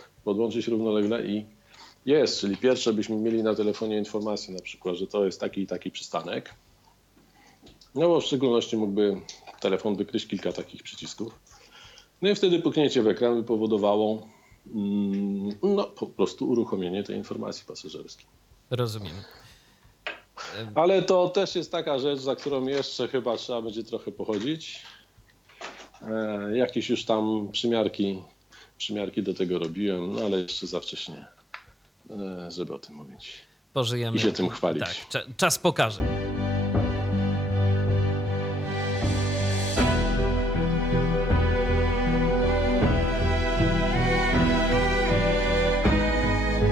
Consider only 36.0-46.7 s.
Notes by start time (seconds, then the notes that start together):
Already playing: G2 G3 B3 D4 G4 B4 D5
36.00 G1 G2 B3
36.34 G2 B3 G4 D5
36.72 G1 G2 G3 B3 D4 G4 B4 D5, taiko, cymbal swell
37.11 G3 B3 G4 D5
37.49 G1 G2 B3 G4 D5
37.88 G2 B3 G4 D5, taiko
38.25 G1 G2 B3 G4 D5
38.63 G2 B3 G4 D5 G5
39.01 G1 G2 B3 D4 G4 D5, taiko
39.39 G2 B3 G4 D5
39.77 E1 E2 B2 G3 B3 E4 G4 B4 E5 G5, taiko, impact
40.15 E1 E2 G4
40.54 E1 E2 E3 B3 E4 B4
40.92 E1 E2 E3 G4
41.30 E1 E2 B3 B4, taiko
41.68 E1 E2 G4
42.07 E3
42.43 E2 D4 D5
42.82 E1 E2 B2 G3 B3 E4 B4 E5 G5, taiko
43.20 E1 E2 G4
43.58 E1 E2 E3 E4, taiko low-mid
43.96 E1 E2 E3 G3 F#4 F#5
44.32 E1 E2 B3 E4 E5, taiko
44.71 E1 E2 G4 G5
45.09 E3 D4 D5, taiko low-mid
45.47 E2
45.84 G#1 G#2 D#3 G#3 B3 D#4 B4 D#5 G#5, taiko
45.89 B4
46.23 G#1 G#2 B4
46.61 G#1 G#2 G#3 B3 G#4 B4, taiko low-mid